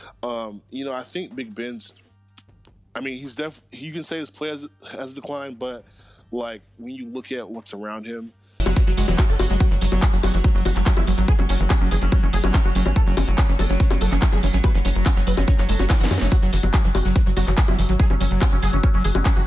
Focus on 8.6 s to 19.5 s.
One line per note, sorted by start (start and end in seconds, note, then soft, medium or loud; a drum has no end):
8.60 16.31 F#3 medium
8.66 8.73 F#1 medium
8.66 8.70 F#3 medium
8.66 8.75 F#3 medium
8.66 closed hi-hat medium
8.66 high bongo medium
8.76 8.80 E3 medium
8.76 8.81 F#3 medium
8.76 kick loud
8.76 closed hi-hat medium
8.87 8.94 F#1 medium
8.87 8.91 F#3 medium
8.97 9.05 F#1 loud
8.97 9.06 G#3 medium
8.97 9.02 F#4 loud
8.97 open hi-hat loud
9.08 9.15 E1 medium
9.08 9.17 E3 medium
9.08 9.12 F#3 medium
9.08 closed hi-hat medium
9.08 high bongo soft
9.18 9.23 F#3 medium
9.18 9.24 F#4 loud
9.18 kick loud
9.18 clap loud
9.18 closed hi-hat medium
9.29 9.36 F#1 medium
9.29 9.33 A4 loud
9.39 9.47 F#1 loud
9.39 9.44 F#3 medium
9.39 9.45 F#4 medium
9.39 open hi-hat loud
9.39 high bongo medium
9.50 9.57 F#1 medium
9.50 9.54 F#3 medium
9.50 9.56 G#3 loud
9.50 closed hi-hat medium
9.60 9.69 F#3 medium
9.60 9.65 F#4 loud
9.60 kick loud
9.60 closed hi-hat medium
9.71 9.78 F#1 medium
9.71 9.75 E3 medium
9.71 9.75 F#3 medium
9.81 9.89 F#1 loud
9.81 9.86 F#3 medium
9.81 9.85 F#3 medium
9.81 open hi-hat loud
9.92 9.99 F#1 loud
9.92 10.01 F#3 medium
9.92 closed hi-hat medium
9.92 high bongo soft
10.02 10.06 E3 medium
10.02 10.07 F#3 medium
10.02 kick loud
10.02 clap loud
10.02 closed hi-hat medium
10.13 10.20 F#1 medium
10.13 10.17 F#3 medium
10.13 10.16 F#3 medium
10.23 10.31 F#1 loud
10.23 10.32 F#3 medium
10.23 10.28 F#4 medium
10.23 open hi-hat loud
10.23 high bongo medium
10.34 10.41 F#1 medium
10.34 10.37 E3 medium
10.34 10.38 F#3 medium
10.34 closed hi-hat medium
10.44 10.49 F#3 medium
10.44 10.48 F#3 medium
10.44 kick loud
10.44 closed hi-hat medium
10.55 10.62 F#1 medium
10.55 10.59 F#3 medium
10.55 10.64 F#3 medium
10.65 10.72 F#1 loud
10.65 10.69 E3 medium
10.65 10.70 F#4 loud
10.65 open hi-hat loud
10.65 high bongo soft
10.76 10.83 F#1 medium
10.76 10.80 F#3 medium
10.76 10.79 F#3 medium
10.76 clap soft
10.76 closed hi-hat medium
10.86 10.91 F#3 medium
10.86 10.95 F#3 medium
10.86 kick loud
10.86 clap loud
10.86 closed hi-hat medium
10.97 11.04 F#1 medium
10.97 11.00 E3 medium
10.97 11.01 E4 loud
10.97 high bongo medium
11.07 11.14 F#1 loud
11.07 11.11 F#3 medium
11.07 11.12 F#3 medium
11.07 open hi-hat loud
11.18 11.25 G#1 medium
11.18 11.27 F#3 medium
11.18 11.22 F#3 medium
11.18 closed hi-hat medium
11.28 11.32 E3 medium
11.28 11.33 G#4 loud
11.28 kick loud
11.28 closed hi-hat medium
11.39 11.46 F#1 medium
11.39 11.42 F#3 medium
11.39 11.43 C#4 medium
11.39 high bongo soft
11.49 11.56 F#1 loud
11.49 11.58 F#3 medium
11.49 11.54 C#4 medium
11.49 open hi-hat loud
11.60 11.67 F#1 loud
11.60 11.63 E3 medium
11.60 closed hi-hat medium
11.70 11.74 F#3 medium
11.70 11.74 C#4 medium
11.70 kick loud
11.70 clap loud
11.70 closed hi-hat medium
11.70 high bongo medium
11.81 11.88 F#1 medium
11.81 11.90 F#3 medium
11.81 11.85 C#4 medium
11.91 11.98 F#1 loud
11.91 11.95 E3 medium
11.91 11.95 G#4 loud
11.91 open hi-hat loud
12.02 12.09 F#1 loud
12.02 12.05 F#3 medium
12.02 12.06 C#4 medium
12.02 closed hi-hat medium
12.12 12.21 F#3 medium
12.12 12.16 C#4 medium
12.12 kick loud
12.12 closed hi-hat medium
12.12 high bongo soft
12.23 12.30 F#1 medium
12.23 12.26 E3 medium
12.23 12.27 C#4 medium
12.33 12.40 F#1 loud
12.33 12.37 F#3 medium
12.33 12.37 G#4 loud
12.33 open hi-hat loud
12.44 12.51 F#1 medium
12.44 12.53 F#3 medium
12.44 12.48 C#4 medium
12.44 closed hi-hat medium
12.44 high bongo medium
12.54 12.58 E3 medium
12.54 12.58 C#4 medium
12.54 kick loud
12.54 clap loud
12.54 closed hi-hat medium
12.65 12.72 F#1 medium
12.65 12.68 F#3 medium
12.65 12.69 F#4 loud
12.75 12.82 F#1 loud
12.75 12.84 F#3 medium
12.75 12.79 C#4 medium
12.75 open hi-hat loud
12.86 12.93 G#1 medium
12.86 12.89 E3 medium
12.86 12.90 C#4 medium
12.86 closed hi-hat medium
12.86 high bongo soft
12.96 13.00 F#3 medium
12.96 13.00 A4 loud
12.96 kick loud
12.96 closed hi-hat medium
13.07 13.14 F#1 medium
13.07 13.16 F#3 medium
13.07 13.11 C#4 medium
13.17 13.24 F#1 loud
13.17 13.21 E3 medium
13.17 13.21 C#4 medium
13.17 open hi-hat loud
13.17 high bongo medium
13.28 13.35 F#1 medium
13.28 13.31 F#3 medium
13.28 closed hi-hat medium
13.38 13.47 F#3 medium
13.38 13.42 C#4 medium
13.38 kick loud
13.38 clap loud
13.38 closed hi-hat medium
13.49 13.56 F#1 medium
13.49 13.52 E3 medium
13.49 13.53 C#4 medium
13.59 13.66 F#1 loud
13.59 13.63 F#3 medium
13.59 13.63 A4 loud
13.59 open hi-hat loud
13.59 high bongo soft
13.70 13.77 F#1 medium
13.70 13.79 F#3 medium
13.70 13.74 C#4 medium
13.70 closed hi-hat medium
13.80 13.84 E3 medium
13.80 13.84 C#4 medium
13.80 kick loud
13.80 closed hi-hat medium
13.90 13.98 F#1 medium
13.90 13.94 F#3 medium
13.90 13.95 C#4 medium
13.90 high bongo medium
14.01 14.08 F#1 loud
14.01 14.10 F#3 medium
14.01 14.05 A4 medium
14.01 open hi-hat loud
14.11 14.19 F#1 medium
14.11 14.15 E3 medium
14.11 14.16 C#4 medium
14.11 clap soft
14.11 closed hi-hat medium
14.22 14.26 F#3 medium
14.22 14.26 C#4 medium
14.22 kick loud
14.22 clap loud
14.22 closed hi-hat medium
14.32 14.40 F#1 medium
14.32 14.41 F#3 medium
14.32 14.37 G#4 loud
14.32 high bongo soft
14.43 14.50 F#1 loud
14.43 14.47 E3 medium
14.43 14.47 C#4 medium
14.43 open hi-hat loud
14.53 14.61 G#1 medium
14.53 14.57 F#3 medium
14.53 14.58 C#4 medium
14.53 closed hi-hat medium
14.64 14.73 F#3 medium
14.64 14.68 B4 loud
14.64 kick loud
14.64 closed hi-hat medium
14.64 high bongo medium
14.74 14.82 F#1 medium
14.74 14.78 E3 medium
14.74 14.79 C#4 medium
14.85 14.92 F#1 loud
14.85 14.89 F#3 medium
14.85 14.89 C#4 medium
14.85 open hi-hat loud
14.95 15.03 F#1 medium
14.95 15.04 F#3 medium
14.95 closed hi-hat medium
15.06 15.09 E3 medium
15.06 15.10 C#4 medium
15.06 kick loud
15.06 clap loud
15.06 closed hi-hat medium
15.06 high bongo soft
15.16 15.24 F#1 medium
15.16 15.20 F#3 medium
15.16 15.21 C#4 medium
15.27 15.34 F#1 loud
15.27 15.36 F#3 medium
15.27 15.31 B4 loud
15.27 open hi-hat loud
15.37 15.45 F#1 medium
15.37 15.41 E3 medium
15.37 15.42 C#4 medium
15.37 closed hi-hat medium
15.37 high bongo medium
15.48 15.51 F#3 medium
15.48 15.52 C#4 medium
15.48 kick loud
15.48 closed hi-hat medium
15.58 15.65 F#1 medium
15.58 15.67 F#3 medium
15.58 15.63 C#4 medium
15.58 clap soft
15.69 15.76 F#1 loud
15.69 15.75 G#3 medium
15.69 15.73 A4 loud
15.69 open hi-hat loud
15.79 15.86 F#1 medium
15.79 15.84 C#4 medium
15.79 15.85 F#4 medium
15.79 closed hi-hat medium
15.79 high bongo soft
15.90 15.94 C#4 medium
15.90 kick loud
15.90 snare medium
15.90 clap loud
15.90 closed hi-hat medium
16.00 16.07 F#1 medium
16.00 16.06 E3 medium
16.00 16.04 F#4 loud
16.00 snare medium
16.11 16.18 F#2 loud
16.11 16.14 E3 medium
16.11 16.15 C#4 medium
16.11 open hi-hat loud
16.11 high bongo medium
16.18 16.28 F#1 medium
16.18 16.27 A3 medium
16.18 16.25 C#4 medium
16.18 snare medium
16.18 closed hi-hat medium
16.32 16.35 F#3 medium
16.32 19.47 F#3 medium
16.32 16.36 F#4 loud
16.32 kick loud
16.32 closed hi-hat medium
16.42 16.49 F#1 medium
16.42 16.51 F#3 medium
16.42 16.46 F#3 medium
16.53 16.60 F#1 loud
16.53 16.56 E3 medium
16.53 16.57 F#3 medium
16.53 open hi-hat loud
16.63 16.70 F#1 loud
16.63 16.67 F#3 medium
16.63 closed hi-hat medium
16.63 high bongo soft
16.74 16.83 F#3 medium
16.74 16.78 F#3 medium
16.74 kick loud
16.74 clap loud
16.74 closed hi-hat medium
16.84 16.91 F#1 medium
16.84 16.88 E3 medium
16.84 16.88 F#3 medium
16.95 17.02 F#1 loud
16.95 16.98 F#3 medium
16.95 16.99 F#4 loud
16.95 open hi-hat loud
16.95 high bongo medium
17.05 17.12 F#1 loud
17.05 17.14 F#3 medium
17.05 17.09 F#3 medium
17.05 closed hi-hat medium
17.16 17.19 E3 medium
17.16 17.20 F#3 medium
17.16 kick loud
17.16 closed hi-hat medium
17.26 17.33 F#1 medium
17.26 17.30 F#3 medium
17.37 17.44 F#1 loud
17.37 17.46 F#3 medium
17.37 17.41 F#4 loud
17.37 open hi-hat loud
17.37 high bongo soft
17.47 17.54 F#1 medium
17.47 17.51 E3 medium
17.47 17.51 F#3 medium
17.47 clap soft
17.47 closed hi-hat medium
17.58 17.61 F#3 medium
17.58 17.62 F#3 medium
17.58 kick loud
17.58 clap loud
17.58 closed hi-hat medium
17.68 17.75 F#1 medium
17.68 17.77 F#3 medium
17.68 17.72 E4 loud
17.68 high bongo medium
17.79 17.86 F#1 loud
17.79 17.82 E3 medium
17.79 17.83 F#3 medium
17.79 open hi-hat loud
17.89 17.96 G#1 medium
17.89 17.93 F#3 medium
17.89 closed hi-hat medium
18.00 18.09 F#3 medium
18.00 18.04 G#4 loud
18.00 kick loud
18.00 closed hi-hat medium
18.10 18.17 F#1 medium
18.10 18.14 E3 medium
18.10 18.14 C#4 medium
18.10 high bongo soft
18.21 18.28 F#1 loud
18.21 18.24 F#3 medium
18.21 18.25 C#4 medium
18.21 open hi-hat loud
18.31 18.38 F#1 loud
18.31 18.40 F#3 medium
18.31 closed hi-hat medium
18.42 18.45 E3 medium
18.42 18.46 C#4 medium
18.42 kick loud
18.42 clap loud
18.42 closed hi-hat medium
18.42 high bongo medium
18.52 18.59 F#1 medium
18.52 18.56 F#3 medium
18.52 18.56 C#4 medium
18.62 18.70 F#1 loud
18.62 18.71 F#3 medium
18.62 18.67 G#4 loud
18.62 open hi-hat loud
18.73 18.80 F#1 loud
18.73 18.77 E3 medium
18.73 18.77 C#4 medium
18.73 closed hi-hat medium
18.83 18.87 F#3 medium
18.83 18.88 C#4 medium
18.83 kick loud
18.83 closed hi-hat medium
18.83 high bongo soft
18.94 19.01 F#1 medium
18.94 19.03 F#3 medium
18.94 18.98 C#4 medium
19.04 19.12 F#1 loud
19.04 19.08 E3 medium
19.04 19.09 G#4 loud
19.04 open hi-hat loud
19.15 19.22 F#1 loud
19.15 19.19 F#3 medium
19.15 19.19 C#4 medium
19.15 closed hi-hat medium
19.15 high bongo medium
19.25 19.34 F#3 medium
19.25 19.30 C#4 medium
19.25 kick loud
19.25 clap loud
19.25 closed hi-hat medium
19.36 19.43 F#1 medium
19.36 19.40 E3 medium
19.36 19.40 F#4 loud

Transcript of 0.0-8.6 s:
um, you know, I think Big Ben's. I mean, he's def. You can say his play has, has declined, but like when you look at what's around him,